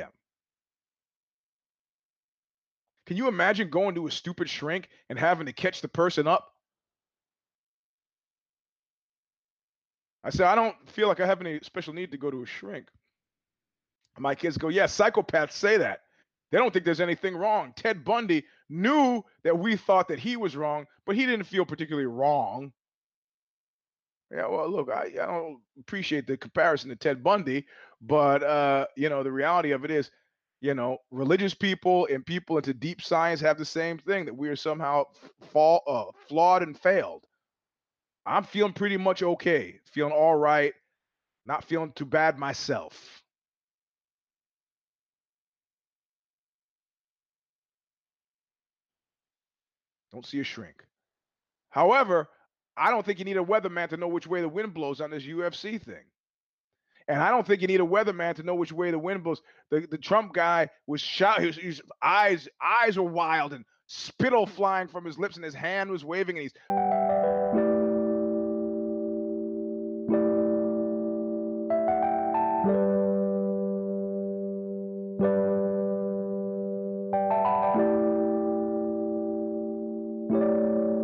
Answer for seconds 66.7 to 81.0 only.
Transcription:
Already playing: G3 G4 B4 D5 G5
66.77 F#5
66.92 E5
67.09 D5
67.24 B4
67.53 A3 E4 G4
67.58 D5
70.09 A3 E4 G4
70.14 D5
71.70 E5
71.88 F#5
72.03 G5
72.34 A5
72.64 G3 G4 A4
72.69 D5
72.74 B4
75.19 G3 G4 B4
75.24 D5
77.13 D5 G5
77.31 E5 A5
77.45 F#5 B5
77.63 D5 G5
77.74 A3 E4 G4
77.79 D5
80.30 A3 E4 G4
80.35 C#5
80.41 D5

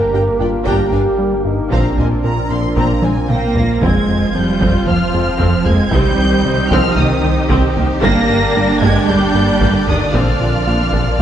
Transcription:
Already playing: G1 D3 A#3 D4 G4 A#4
0.13 G1 G2 D4 G4 G5 A#5
0.39 G1 G2 D4 F4 G4 D5 G5
0.65 G1 G2 G3 D4 G4 G5 A#5, taiko
0.92 G1 G2 A#3 D4 F5 G#5
1.19 G3
1.45 G2 D#4
1.70 A#1 A#2 F3 A#3 C4 D4 F4 F5 A#5, taiko
1.98 A#1 A#2 C4 D4 D#5 G#5, taiko low
2.24 A#1 A#2 C4 A#4 A#5
2.50 A#1 A#2 C4 A#4 F5 C6
2.76 A#1 A#2 A#3 C4 A#5, taiko
3.03 A#1 A#2 C4 D4 G#5, taiko high
3.29 A#3 G5 A#6, taiko mid
3.55 A#2 F5, taiko low
3.81 F1 F2 F3 G#3 C4 F4 C5 G#6, taiko
4.09 F2
4.35 F2 F3 G3 C4 G6
4.60 F2 F3 C4, taiko
4.86 F2 F3 A#3 C4 F6, taiko low
5.13 F2 G#3 C4
5.39 F2 F3 C4, taiko
5.65 F2 G#3 A#3 G#6, taiko low
5.91 C2 C3 D#3 G3 C4 D#4 G4 G6, taiko
6.18 C2
6.44 C2 C3 G3 C4
6.70 C2 C3 F3 C4 F6, taiko
6.95 C2 C3 D#3 G3 A#3 D#6, taiko low
7.24 C2 D#3 C4
7.50 C2 C3 C4, taiko
7.76 C2 D#3 A#3, taiko low
8.02 G1 G2 D3 G3 A#3 D4 D5 A#6, taiko
8.30 G2
8.55 G1 G3 A#3 D4
8.81 G1 G2 G3 G#3 A#3 G#6, taiko
9.07 G1 G3 G#3 D4 G6, taiko low
9.34 G1 G2 A#3
9.61 G1 G2 G3 A#3, taiko
9.87 G1 G2 D#3 G#3 A#3 D#6, taiko low
10.13 A#1 A#2 F3 A#3 C4 F4 A#4 F6, taiko
10.41 A#2
10.66 A#1 A#3 D4 F4
10.92 A#1 A#2 A#3, taiko

